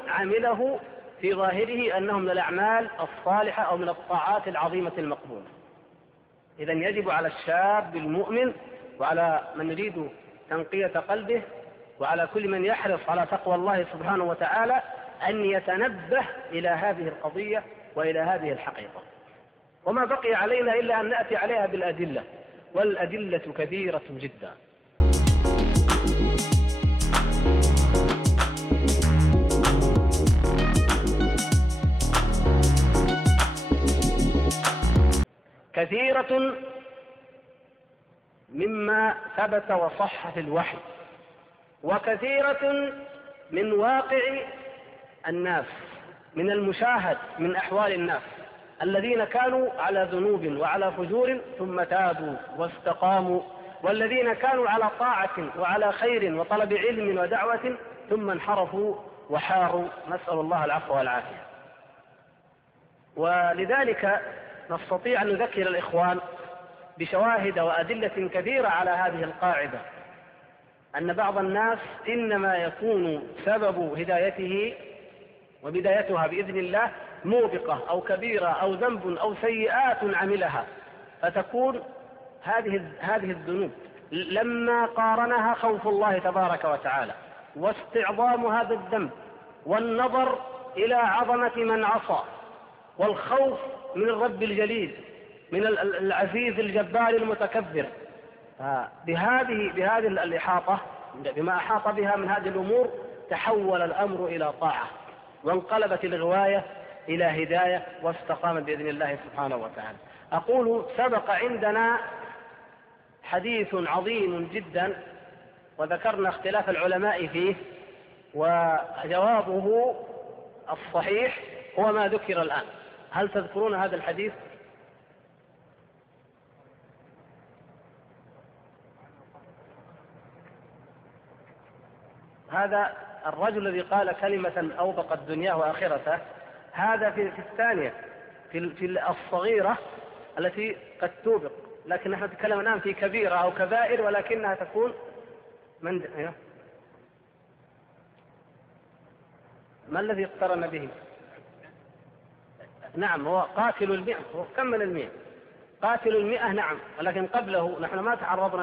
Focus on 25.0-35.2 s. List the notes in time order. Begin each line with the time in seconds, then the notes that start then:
Already playing: C#2 D#3 C#4 F4 F#4 G#4 A#4
25.13 closed hi-hat, shaker
25.27 D#1, kick, closed hi-hat, shaker
25.44 C#4 F4 F#4 A#4, shaker
25.58 snare
25.75 G#1, kick, closed hi-hat, shaker
25.90 clap, closed hi-hat, shaker
26.07 closed hi-hat, shaker
26.38 snare, closed hi-hat, shaker
26.52 kick, closed hi-hat, shaker
26.69 shaker
26.83 kick
27.00 D#1, closed hi-hat, shaker
27.14 clap, closed hi-hat, shaker
27.32 shaker
27.45 C#2 C#4 F4 F#4 A#4
27.63 closed hi-hat, shaker
27.77 closed hi-hat, shaker
27.94 C#4 F4 F#4 A#4, closed hi-hat, shaker
28.09 clap, snare
28.25 kick, closed hi-hat, shaker
28.39 clap, shaker
28.57 closed hi-hat, shaker
28.71 C#2
28.88 snare, closed hi-hat, shaker
29.02 D#2, closed hi-hat, shaker
29.20 shaker
29.33 G#1 C#4 F4 F#4 C#5, kick
29.50 C#4 F4 F#4 A#4, closed hi-hat, shaker
29.64 F#1, clap, closed hi-hat, shaker
29.81 C#4 F4 F#4 G#4, shaker
29.95 D#2 C#4 F4 F#4 A#4, kick
30.12 closed hi-hat, shaker
30.26 D#1 F#4, kick, closed hi-hat, shaker
30.44 C#4 F4 F#4 A#4, shaker
30.58 D#5, snare
30.75 G#1 D#5, kick, closed hi-hat, shaker
30.89 clap, closed hi-hat, shaker
31.07 closed hi-hat, shaker
31.20 F#5
31.38 F#5, snare, closed hi-hat, shaker
31.52 kick, closed hi-hat, shaker
31.70 shaker
31.83 kick
32.01 D#1, closed hi-hat, shaker
32.14 clap, closed hi-hat, shaker
32.33 shaker
32.45 C#2 C#4 F4 F#4 A#4
32.63 closed hi-hat, shaker
32.77 closed hi-hat, shaker
32.94 C#4 F4 F#4 A#4, shaker
33.08 F#5, snare
33.26 F#5, kick, shaker
33.39 clap, closed hi-hat, shaker
33.56 closed hi-hat, shaker
33.71 C#2
33.88 snare, closed hi-hat, shaker
34.02 D#1, closed hi-hat, shaker
34.19 shaker
34.34 C#2
34.51 closed hi-hat, shaker
34.65 clap, closed hi-hat, shaker
34.82 A#1, shaker
34.95 C#2 C#4 F4 F#4 A#4, kick
35.12 closed hi-hat, shaker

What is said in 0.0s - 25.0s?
عمله في ظاهره أنه من الأعمال الصالحة أو من الطاعات العظيمة المقبولة. إذا يجب على الشاب المؤمن وعلى من يريد تنقية قلبه وعلى كل من يحرص على تقوى الله سبحانه وتعالى أن يتنبه إلى هذه القضية وإلى هذه الحقيقة. وما بقي علينا إلا أن نأتي عليها بالأدلة. والأدلة كثيرة جدا.